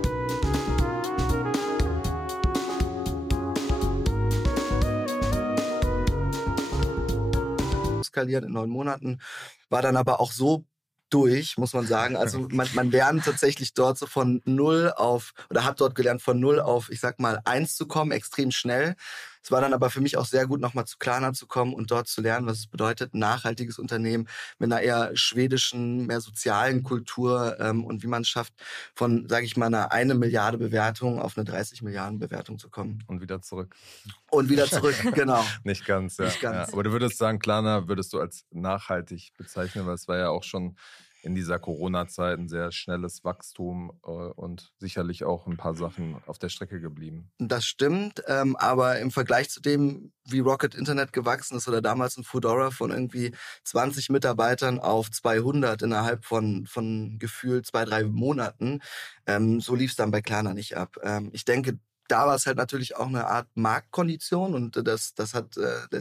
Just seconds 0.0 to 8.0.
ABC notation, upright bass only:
X:1
M:4/4
L:1/16
Q:"Swing 16ths" 1/4=119
K:G#dor
V:1 name="Upright bass" clef=bass
B,,,3 C,, z B,,, B,,2 z B,,, B,,2 z2 D,,2 | D,,2 z D, z2 E,,2 D,,2 F,,2 z2 F,,,2 | G,,,3 A,,, z G,,, G,,2 z G,,, G,,2 z2 E,,,2 | F,,,2 z F,, z C,, z A,,, G,,,2 B,,,2 =C,,2 =A,,,2 |]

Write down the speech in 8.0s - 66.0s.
skalieren in neun Monaten. War dann aber auch so durch, muss man sagen. Also man, man lernt tatsächlich dort so von null auf, oder hat dort gelernt, von null auf, ich sag mal, eins zu kommen, extrem schnell. Es war dann aber für mich auch sehr gut, nochmal zu Klarna zu kommen und dort zu lernen, was es bedeutet, nachhaltiges Unternehmen mit einer eher schwedischen, mehr sozialen Kultur ähm, und wie man es schafft, von, sage ich mal, einer eine Milliarde Bewertung auf eine 30 Milliarden Bewertung zu kommen. Und wieder zurück. Und wieder zurück, genau. Nicht ganz, ja. Nicht ganz. Ja, aber du würdest sagen, Klarna würdest du als nachhaltig bezeichnen, weil es war ja auch schon in dieser Corona-Zeit ein sehr schnelles Wachstum äh, und sicherlich auch ein paar Sachen auf der Strecke geblieben. Das stimmt, ähm, aber im Vergleich zu dem, wie Rocket Internet gewachsen ist oder damals ein Foodora von irgendwie 20 Mitarbeitern auf 200 innerhalb von, von gefühlt zwei, drei Monaten, ähm, so lief es dann bei Klarna nicht ab. Ähm, ich denke, da war es halt natürlich auch eine Art Marktkondition und das, das hat äh, der